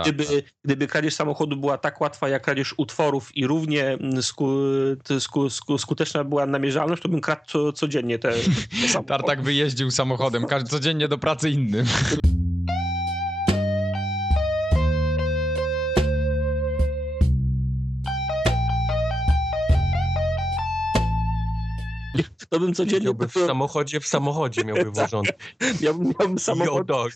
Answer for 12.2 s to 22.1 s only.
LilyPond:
<<
  \new Staff \with { instrumentName = "Electric slide guitar" } { \time 12/8 \key f \major \tempo 4. = 48 r8 g''4 ees''8 g''8 ees''8 c''8 c''8 c''2 | r4 g''16 ees''16 g''16 g''16 ees''16 g''16 g''16 ees''16 g''16 g''16 ees''16 g''16 a''2 | }
  \new Staff \with { instrumentName = "Fingered electric bass" } { \clef bass \time 12/8 \key f \major f,4. g,4. ees,4. d,4. | c,4. bes,,4. f,,4. a,,4. | }
  \new DrumStaff \with { instrumentName = "Drums" } \drummode { \time 12/8 <hh bd>4 hh8 <hh sn>4 <hh bd>8 <hh bd>4 hh8 <hh sn>4 <hh bd>8 | <hh bd>4 hh8 <hh sn>4 <hh bd>8 <hh bd sn>4 hh8 <hh sn>4 hh8 | }
>>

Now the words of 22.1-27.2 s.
To bym codziennie... Miałby w samochodzie w samochodzie miałby włożony. Miałbym, miałbym samochody,